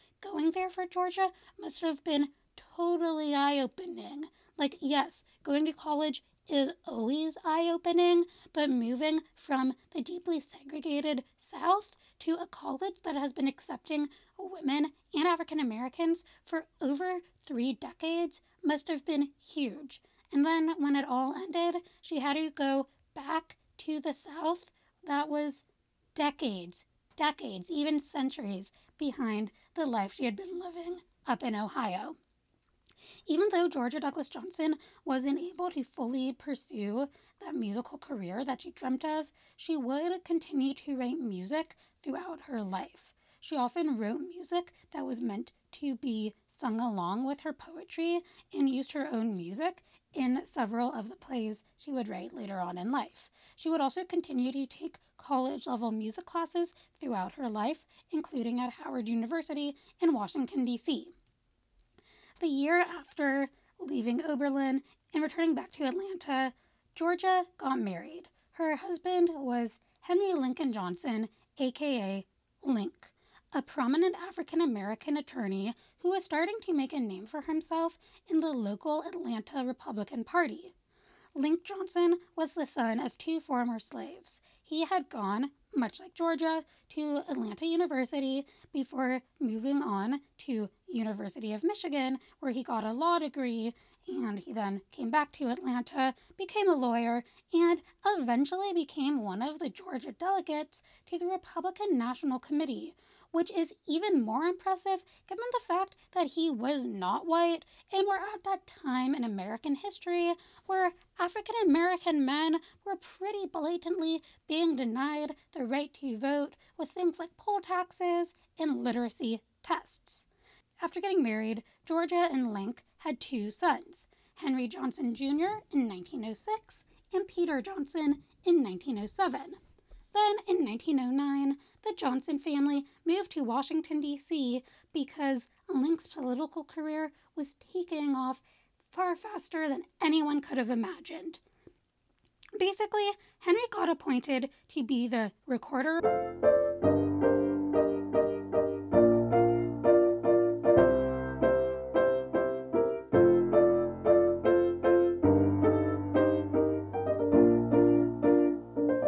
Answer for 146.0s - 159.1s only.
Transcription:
146.00 146.80 F1 medium
146.00 146.80 F2 medium
146.00 146.25 A4 medium
146.00 146.25 C5 medium
146.05 146.26 F5 medium
146.43 146.64 A4 medium
146.43 146.64 C5 medium
146.43 146.65 D5 medium
146.82 148.89 G1 medium
146.82 148.89 G2 medium
146.82 147.04 G4 medium
146.82 147.04 A#4 medium
146.82 147.05 D#5 medium
147.21 147.50 G4 medium
147.21 147.51 A#4 medium
147.21 147.51 C5 medium
147.73 147.95 G4 medium
147.73 147.95 A#4 medium
147.73 147.96 D#5 medium
148.13 148.35 G4 medium
148.13 148.35 A#4 medium
148.13 148.36 D#5 medium
148.52 148.74 G4 medium
148.52 148.75 A#4 medium
148.52 148.75 D#5 medium
148.91 150.73 A#1 medium
148.91 150.73 A#2 medium
148.91 149.13 F4 medium
148.91 149.14 A#4 medium
148.91 149.14 D5 medium
149.31 149.60 F4 medium
149.31 149.60 A#4 medium
149.31 149.61 F5 medium
149.84 150.05 F4 medium
149.84 150.06 A#4 medium
149.84 150.06 D5 medium
150.23 150.45 F4 medium
150.23 150.45 A#4 medium
150.23 150.46 D5 medium
150.63 150.77 F4 medium
150.63 150.77 A#4 medium
150.63 150.78 D5 medium
150.76 152.83 C2 medium
150.76 152.83 C3 medium
150.76 151.29 E4 medium
150.76 151.29 G4 medium
150.76 151.30 C5 loud
151.41 151.70 E4 medium
151.41 151.70 G4 medium
151.41 151.71 C5 medium
151.94 152.16 E4 medium
151.94 152.16 G4 medium
151.94 152.17 C5 loud
152.33 152.55 E4 medium
152.33 152.55 G4 medium
152.33 152.56 C5 medium
152.73 152.94 E4 medium
152.73 152.95 G4 medium
152.73 152.95 A#4 medium
153.12 155.19 F1 medium
153.12 155.19 F2 medium
153.12 153.34 F4 medium
153.12 153.34 A4 medium
153.12 153.35 C5 medium
153.52 153.80 F4 medium
153.52 153.80 A4 medium
153.52 153.81 D5 medium
154.05 154.26 F4 medium
154.05 154.26 A4 medium
154.05 154.27 D5 medium
154.44 154.65 F4 medium
154.44 154.65 A4 medium
154.44 154.66 C5 medium
154.83 155.04 F4 medium
154.83 155.05 A4 medium
154.83 155.05 C5 medium
155.23 157.29 G1 medium
155.23 157.28 G2 medium
155.23 155.44 D#4 medium
155.23 155.44 G4 medium
155.23 155.45 A#4 medium
155.62 155.90 D#4 medium
155.62 155.91 G4 medium
155.62 155.91 A4 medium
156.14 156.35 D#4 medium
156.14 156.36 G4 medium
156.14 156.36 C5 medium
156.53 156.75 D#4 medium
156.53 156.75 G4 medium
156.53 156.75 A#4 medium
156.93 157.06 A#4 medium
156.93 157.06 G5 medium
157.06 157.19 G4 medium
157.06 157.19 D#5 medium
157.19 157.30 D4 soft
157.19 157.32 A#4 medium
157.32 159.08 A#1 medium
157.32 159.08 A#2 medium
157.32 157.53 D4 medium
157.32 157.54 F4 medium
157.32 157.54 A#4 medium
157.71 157.99 D4 medium
157.71 158.00 F4 medium
157.71 158.00 A#4 medium
158.23 158.44 D4 medium
158.23 158.45 F4 medium
158.23 158.45 A#4 medium
158.76 158.89 D4 medium
158.76 158.88 A#4 medium
158.89 159.01 C5 medium
159.02 159.08 F4 medium
159.02 159.08 D5 medium

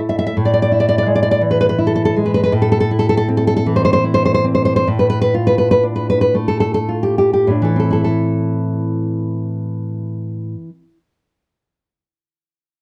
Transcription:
0.00 0.31 A2 medium
0.00 0.36 A3 medium
0.00 0.35 E4 medium
0.00 0.35 A4 soft
0.09 0.17 E5 medium
0.19 0.25 E5 loud
0.27 0.35 E5 loud
0.37 2.48 A2 medium
0.45 0.52 D5 medium
0.54 0.61 D5 loud
0.62 0.71 D5 loud
0.72 1.77 E4 medium
0.80 0.87 D5 loud
0.89 0.97 D5 loud
0.98 1.07 D5 loud
1.06 1.41 G#3 medium
1.15 1.21 D5 loud
1.23 1.30 D5 loud
1.31 1.41 D5 loud
1.41 2.51 E3 medium
1.51 1.59 B4 loud
1.61 1.68 B4 loud
1.69 1.78 B4 loud
1.78 2.25 E4 medium
1.87 1.94 A4 medium
1.96 2.04 A4 medium
2.05 2.14 A4 loud
2.16 2.52 G#3 medium
2.26 2.33 B4 medium
2.34 2.42 B4 loud
2.44 2.52 B4 loud
2.52 4.84 A2 medium
2.62 2.70 A4 loud
2.72 2.79 A4 loud
2.80 2.89 A4 loud
2.91 4.03 E4 medium
2.99 3.08 A4 loud
3.09 3.16 A4 loud
3.17 3.27 A4 loud
3.28 4.43 C4 medium
3.37 3.46 A4 loud
3.47 3.55 A4 loud
3.57 3.65 A4 loud
3.66 4.88 E3 medium
3.76 3.84 C5 loud
3.85 3.92 C5 loud
3.93 4.03 C5 loud
4.04 4.88 E4 medium
4.14 4.24 C5 loud
4.25 4.33 C5 loud
4.34 4.44 C5 loud
4.44 4.87 C4 medium
4.55 4.64 C5 medium
4.65 4.75 C5 loud
4.76 4.87 C5 loud
4.87 7.46 A2 medium
4.99 5.08 B4 medium
5.10 5.20 B4 loud
5.21 5.33 B4 loud
5.34 6.87 F4 medium
5.47 5.57 B4 medium
5.58 5.70 B4 medium
5.71 5.83 B4 loud
5.83 7.49 D4 medium
5.96 6.08 B4 medium
6.10 6.20 B4 loud
6.21 6.34 B4 medium
6.34 8.07 A3 medium
6.48 6.59 A4 medium
6.60 6.73 A4 medium
6.74 6.89 A4 medium
6.89 7.90 F4 medium
7.03 7.17 G4 medium
7.18 7.32 G4 medium
7.33 7.50 G4 medium
7.47 10.54 A2 medium
7.47 7.75 D4 soft
7.62 10.69 E3 medium
7.62 7.78 A4 medium
7.76 10.83 C4 medium
7.76 7.91 A4 medium
7.90 10.98 E4 medium
7.90 8.03 A4 medium
8.04 11.11 A4 medium

